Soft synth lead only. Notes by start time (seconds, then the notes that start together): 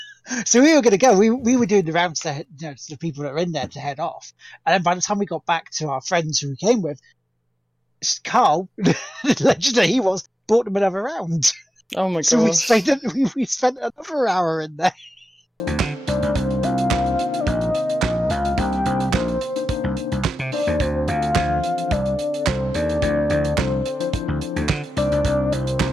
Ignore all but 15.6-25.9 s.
16.08 D5
16.36 C5
16.64 F5
17.40 D5
17.47 D#5
18.02 D#5
18.30 F5
18.58 G5
19.14 C5
20.53 D5
20.81 C5
21.09 F5
21.92 D5
22.47 C5
22.75 D5
23.03 D5
23.59 C5
24.98 D5
25.53 C5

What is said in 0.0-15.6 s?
so we were going to go. We we were doing the rounds to, you know, to the people that are in there to head off. And then by the time we got back to our friends who we came with, Carl, the legend that he was, bought them another round. Oh my god! So we spent we, we spent another hour in there.